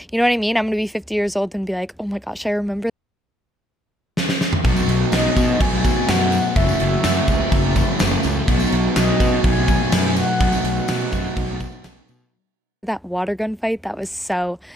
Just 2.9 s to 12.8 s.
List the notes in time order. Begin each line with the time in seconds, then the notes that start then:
4.17 snare
4.29 snare
4.41 snare
4.53 mid tom
4.63 B1 B2 F#3 A3 B3 D#4 F#4, kick, tambourine, crash
4.76 tambourine
4.88 B1 A3, tambourine, crash
5.11 B1 B2 F#3 B3 D#4 D#5, snare, tambourine, crash
5.36 B2 F#4, kick, tambourine, crash
5.59 B1 B2 F#3 B3 D#4 G#5, kick, tambourine, crash
5.83 F#3 B3, kick, tambourine, crash
6.07 F#2 B2 F#3 A3 B3 F#5, snare, tambourine, crash
6.32 F#3, tambourine, crash
6.55 F#1 F#2 C#3 E3 F#3 A3 C#4 F#4 E5, kick, tambourine, crash
6.69 tambourine
6.80 F#1 A3, tambourine, crash
7.04 F#2 C#3 F#3 C#4, snare, tambourine, crash
7.28 C#2 G#4, kick, tambourine, crash
7.51 F#1 F#2 C#3 F#3 C#4, kick, tambourine, crash
7.75 C#3 E3 F#3, kick, tambourine, crash
7.99 F#1 F#2 C#3 F#3 A3, snare, tambourine, crash
8.23 C#2 E3, tambourine, crash
8.46 B1 B2 F#3 A3 B3 D#4 F#4, kick, tambourine, crash
8.60 tambourine
8.72 B1 A3, tambourine, crash
8.95 B1 B2 F#3 B3 D#4 D#5, snare, tambourine, crash
9.20 B2 F#4, kick, tambourine, crash
9.44 B1 B2 F#3 B3 D#4 G#5, kick, tambourine, crash
9.68 F#3 B3, kick, tambourine, crash
9.92 F#2 B2 F#3 A3 B3, snare, tambourine, crash
10.16 F#3 F#5, tambourine, crash
10.39 B1 B2 F#3 A3 B3 D#4 F#4, kick, tambourine, crash
10.53 tambourine
10.64 B1 A3, crash
10.76 tambourine
10.87 B2 F#3 B3 D#4, snare, tambourine, crash
11.12 F#2 F#4, kick, tambourine, crash
11.35 B1 B2 F#3 B3 D#4, kick, tambourine, crash
11.60 F#3 B3, kick, tambourine, crash
11.72 tambourine
11.84 B1 B2 F#3 A3 B3, snare, tambourine, crash
12.08 B2 F#3, tambourine, crash